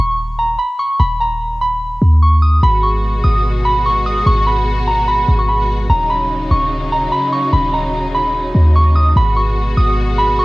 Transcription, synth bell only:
Already playing: C#6
0.39 A#5
0.58 B5
0.79 C#6
0.99 B5
1.20 A#5
1.61 B5
2.23 C#6
2.42 D#6
2.63 B5
2.83 C#6
3.24 D#6
3.65 B5
3.86 C#6
4.06 D#6
4.27 C#6
4.47 B5
4.87 A#5
5.08 B5
5.39 C#6
5.49 B5
5.90 A#5
6.10 B5
6.51 C#6
6.92 A#5
7.12 B5
7.32 C#6
7.53 B5
7.73 A#5
8.15 B5
8.76 C#6
8.96 D#6
9.17 B5
9.36 C#6
9.77 D#6
10.18 B5
10.39 C#6

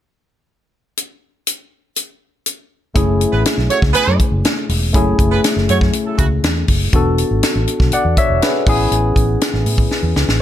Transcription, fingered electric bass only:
2.96 F#1
3.33 A1
3.58 B1
3.82 C#2
4.07 F#2
4.32 F#1
4.69 E1
4.95 F#1
5.19 F#1
5.56 F#1
5.69 F#2
6.19 C#2
6.43 E2
6.68 F#1
6.93 E1
7.31 G#1
7.55 A1
7.80 B1
7.92 muted fingered electric bass stroke
8.05 E2
8.30 E1
8.67 A1
8.91 A1
9.16 A1
9.54 A1
9.66 A2
10.03 E2
10.15 C#2
10.28 A1

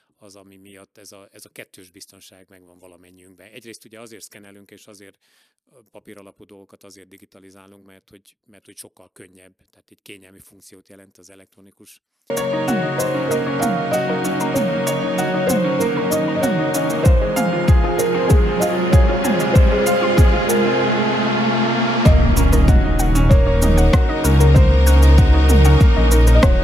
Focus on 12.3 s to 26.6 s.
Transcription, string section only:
Already playing: C#3 F#4 A#4
12.31 F#3
12.53 D#4
17.06 C3
17.82 G#3
17.96 G#4
18.39 F4
22.06 C#3
22.48 F#3
23.34 A#4
23.43 D#4

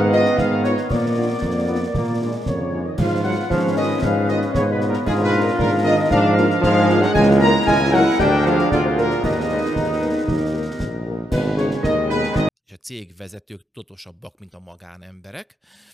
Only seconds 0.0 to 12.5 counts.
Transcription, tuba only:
Already playing: G#2
0.38 G#2
0.90 A#2
1.42 F2
1.94 A#2
2.46 F2
2.98 G#2
3.51 G#2
4.02 G#2
4.54 G#2
5.06 G#2
5.59 G#2
6.10 G#2
6.63 G#2
7.15 C#2
7.67 C#2
8.19 D2
8.71 D2
9.23 D#2
9.75 D#2
10.27 D#2
10.79 A#1
11.31 G#1
11.83 D#2
12.35 G#1

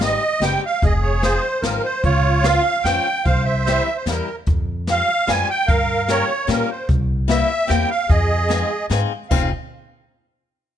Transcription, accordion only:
0.03 D#5
0.43 G5
0.66 F5
0.84 G#4 D#5
1.03 C#5
1.22 C5
1.62 A#4
1.84 C5
2.04 F4 C#5
2.44 F5
2.84 G5
3.24 C5 F5
3.45 E5
3.65 E5
3.96 C5
4.08 A#4
4.91 F5
5.29 G#5
5.50 G5
5.68 A#4 F5
6.10 C#5
6.49 A#4
6.70 C5
7.30 E5
7.68 G5
7.90 F5
8.10 G#4 D#5
9.29 F5

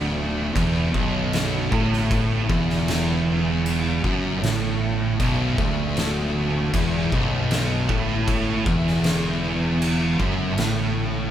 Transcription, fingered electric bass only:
Already playing: D1
0.56 E1
0.94 B0
1.72 A1
2.49 E1
4.04 F#1
4.43 A1
5.20 B0
5.58 D1
6.73 E1
7.12 B0
7.89 A1
8.66 E1
10.19 F#1
10.58 A1

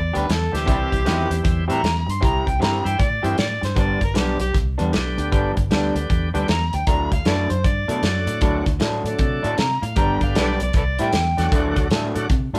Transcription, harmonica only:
Already playing: D5
0.17 B4
0.31 A4
0.55 G4
0.69 D4 E4 G4
1.71 A#5
2.11 C6
2.24 A#5
2.48 G5
2.62 A#5
2.87 G5
3.01 D5
3.24 G5
3.38 D5
3.65 C5
3.80 D5
4.04 A#4
4.17 G4
4.41 G4
6.50 A#5
6.75 G5
6.87 A#5
7.13 F5
7.27 A4 B4 D5
7.51 C5
7.66 D5
7.91 D5
9.60 A#5
9.84 F5
9.97 A#5
10.23 F5
10.38 A4 B4 D5
10.63 D5
10.76 A4 B4 D5
11.01 D5 E5 G5

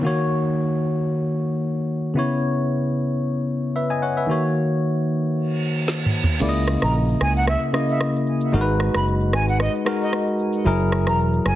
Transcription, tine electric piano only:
0.01 D#3 A#3 F#4
0.07 C#5
2.14 C#3 B3 E4
2.19 C#5
3.76 B4 E5
3.90 D#5 G#5
4.02 C#5 F#5
4.17 B4 E5
4.26 D#3 A#3 F#4
4.31 C#5
6.40 C#3 A#3 E4 D5
6.49 D#5
7.73 C#3 A#3 E4 D#5
8.52 G#3 D#4 F#4 A#4
8.61 B4
9.85 G#3 D#4 F#4 A#4
10.65 F#3 E4 G#4 A#4

